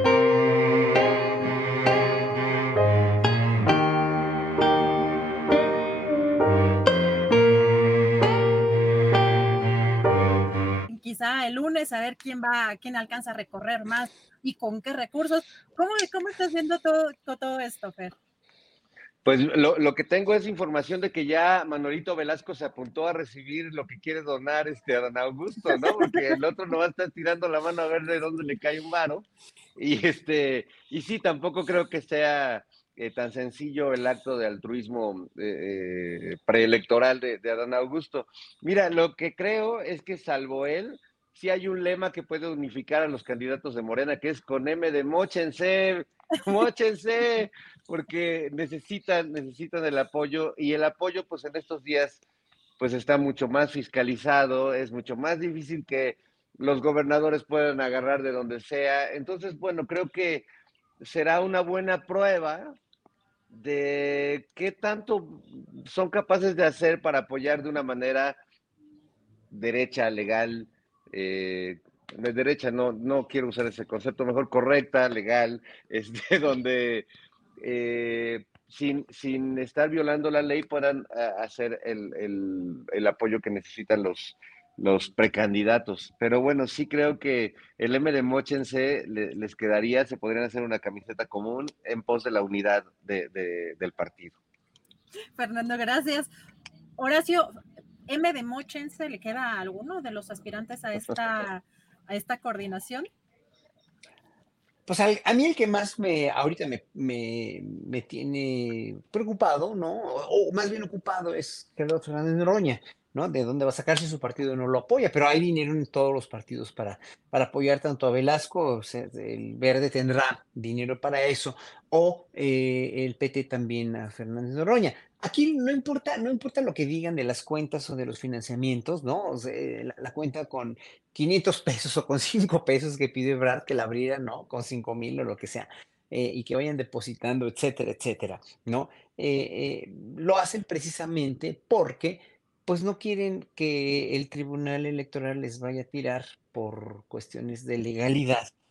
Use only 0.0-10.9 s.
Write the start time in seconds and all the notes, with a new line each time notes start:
0.04 C3 C4 A#4
0.95 G#4 C5 D#5
1.41 C3
1.85 G#4 C5 D#5
2.32 C3
2.76 G#2 G#4 C5 D#5
3.23 A#2 G#4
3.67 D#2 D#3 G4
4.58 D#4 G4 A#4
5.48 D#4 G4 A#4
6.10 D4
6.40 G2 D#4 G4 A#4
6.86 F2 C5
7.31 A#2 A#3 A#4
8.21 G4 A#4 D5
8.68 A#2
9.12 G4 A#4 D5
9.59 A#2
10.04 G2 G4 A#4 D5
10.50 G2